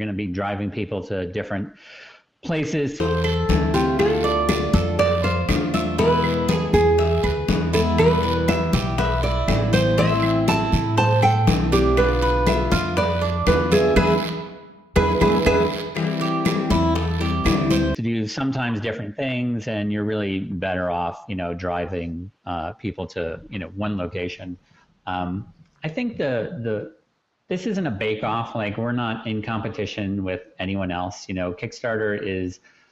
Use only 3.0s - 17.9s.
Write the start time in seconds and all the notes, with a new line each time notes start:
Already playing: E2 A4
3.00 C5, high bongo
3.24 A4, high bongo, high conga, claves
3.49 D2 E3 A3 C4 E4, high bongo, low bongo, high conga, short guiro
3.74 A3 C4 E4 F4 G4, high bongo, high conga, short guiro
3.98 D3 A3 D4 F4 A4, high bongo, high conga, long guiro, claves
4.24 D5, high bongo, high conga
4.48 D3 A3 D4 F4 D5, high bongo, high conga, short guiro, claves
4.73 F2 A4, high conga, short guiro
4.99 D5, muted steel-string acoustic guitar stroke, high bongo, high conga, long guiro
5.24 F4 C5, high bongo, high conga
5.48 E2 D3 A3 D4 F4, high bongo, low bongo, high conga, short guiro, claves
5.73 A3 D4 F4 E5, high bongo, high conga, short guiro
5.98 B2 E3 G#3 B3 E4 B4, high bongo, high conga, long guiro
6.24 high conga, claves
6.48 E3 G#3 B3 E4 G#4, high bongo, high conga, short guiro
6.56 A4
6.73 E2 G#4, high bongo, high conga, short guiro
6.98 E5, muted steel-string acoustic guitar stroke, high bongo, high conga, long guiro
7.23 D2 B4, high bongo, high conga, claves
7.48 E2 E3 G#3 B3 E4, high bongo, low bongo, high conga, short guiro
7.73 E3 G#3 B3 E4 A4, high bongo, short guiro
7.98 B2 E3 G3 B3 E4 B4, high bongo, high conga, long guiro, claves
8.23 B4, high bongo, high conga
8.48 E3 G3 B3 E4 E5, high bongo, high conga, short guiro, claves
8.73 B1 G4, high conga, short guiro
8.98 B4 E5, muted steel-string acoustic guitar stroke, high bongo, high conga, long guiro
9.23 E4 D5, high bongo, high conga
9.48 A1 E3 G3 B3 E4, high bongo, low bongo, high conga, short guiro, claves
9.73 E3 G3 B3 E4 C5, high bongo, high conga, short guiro
9.97 E3 A3 C4 E4 E5, high bongo, high conga, long guiro
10.23 high conga, claves
10.47 E3 A3 C4 E4 A5, high bongo, high conga, short guiro
10.72 A2, high bongo, high conga, short guiro
10.97 C5 A5, muted steel-string acoustic guitar stroke, high bongo, high conga, long guiro
11.22 A4 G5, high bongo, high conga, claves
11.47 B1 E3 A3 C4 E4, high bongo, low bongo, high conga, short guiro
11.72 A3 C4 D4 E4 G4, high bongo, high conga, short guiro
11.97 B2 D3 B3 D4 F4 B4, high bongo, high conga, long guiro, claves
12.22 B4, high bongo, high conga
12.47 D3 B3 D4 F4 E5, high bongo, high conga, short guiro, claves
12.72 F2 F4, high conga, short guiro
12.96 B4 D5, muted steel-string acoustic guitar stroke, high bongo, high conga, long guiro
13.21 D4, high bongo, high conga
13.46 E2 D3 B3 D4 F4 B4, high bongo, low bongo, high conga, short guiro, claves
13.71 D3 B3 D4 F4 G#4 E5, high bongo, high conga, short guiro
13.96 E2 G#3 B3 E4 G#4 B4 E5, low bongo, high conga, long guiro, claves
14.96 E2 G#3 B3 E4 G#4 B4 E5, low bongo, high conga, long guiro, claves
15.20 E2 G#3 B3 E4 G#4 B4 E5, low bongo, high conga, long guiro, claves
15.45 E2 G#3 B3 E4 G#4 B4 E5, low bongo, high conga, long guiro, claves
15.95 E3 G3 C4 E4, high bongo, high conga, long guiro, claves
16.21 G4, high bongo, high conga
16.45 E3 G3 C4 E4, high bongo, high conga, short guiro, claves
16.70 E2 E4, high conga, short guiro
16.95 A4, muted steel-string acoustic guitar stroke, high bongo, high conga, long guiro
17.19 G3 C4 E4 G4, high bongo, high conga
17.44 D2 E3 G3 C4 E4, high bongo, low bongo, high conga, short guiro, claves
17.69 G3 C4 E4 C5, high bongo, high conga, short guiro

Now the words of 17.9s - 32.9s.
to do sometimes different things, and you're really better off, you know, driving uh, people to you know one location. Um, I think the the this isn't a bake off. Like we're not in competition with anyone else. You know, Kickstarter is